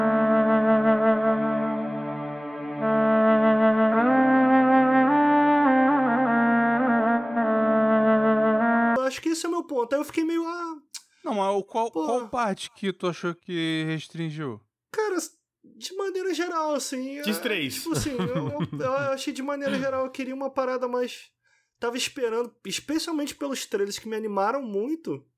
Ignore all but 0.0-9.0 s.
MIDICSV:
0, 0, Header, 1, 3, 480
1, 0, Start_track
1, 0, Tempo, 1156069
1, 1153, Time_signature, 4, 2, 24, 8
1, 2109, Tempo, 1171875
1, 3699, End_track
2, 0, Start_track
2, 0, Title_t, "Duduk"
2, 0, Program_c, 0, 69
2, 0, Note_on_c, 0, 57, 73
2, 915, Note_off_c, 0, 57, 0
2, 1158, Note_on_c, 0, 57, 87
2, 1633, Note_on_c, 0, 60, 86
2, 1639, Note_off_c, 0, 57, 0
2, 2112, Note_on_c, 0, 62, 97
2, 2118, Note_off_c, 0, 60, 0
2, 2349, Note_on_c, 0, 60, 84
2, 2355, Note_off_c, 0, 62, 0
2, 2441, Note_on_c, 0, 62, 66
2, 2448, Note_off_c, 0, 60, 0
2, 2479, Note_on_c, 0, 60, 66
2, 2485, Note_off_c, 0, 62, 0
2, 2517, Note_on_c, 0, 58, 67
2, 2523, Note_off_c, 0, 60, 0
2, 2554, Note_on_c, 0, 60, 62
2, 2561, Note_off_c, 0, 58, 0
2, 2593, Note_on_c, 0, 58, 80
2, 2599, Note_off_c, 0, 60, 0
2, 2813, Note_on_c, 0, 60, 66
2, 2820, Note_off_c, 0, 58, 0
2, 2846, Note_on_c, 0, 58, 68
2, 2852, Note_off_c, 0, 60, 0
2, 2894, Note_on_c, 0, 57, 67
2, 2900, Note_off_c, 0, 58, 0
2, 2926, Note_on_c, 0, 58, 66
2, 2933, Note_off_c, 0, 57, 0
2, 2960, Note_off_c, 0, 58, 0
2, 3042, Note_on_c, 0, 58, 56
2, 3070, Note_on_c, 0, 57, 82
2, 3076, Note_off_c, 0, 58, 0
2, 3553, Note_on_c, 0, 58, 69
2, 3559, Note_off_c, 0, 57, 0
2, 3699, Note_off_c, 0, 58, 0
2, 3699, End_track
3, 0, Start_track
3, 0, Title_t, "String section"
3, 0, Program_c, 1, 48
3, 0, Note_on_c, 1, 50, 43
3, 3699, Note_off_c, 1, 50, 0
3, 3699, End_track
0, 0, End_of_file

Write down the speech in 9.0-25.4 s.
Eu acho que esse é o meu ponto. Aí eu fiquei meio, ah, Não, mas qual, Pô. qual parte que tu achou que restringiu? cara, de maneira geral, assim. Diz é, três. Tipo assim, eu, eu- eu achei de maneira geral, eu queria uma parada mais. Tava esperando, especialmente pelos trailers que me animaram muito.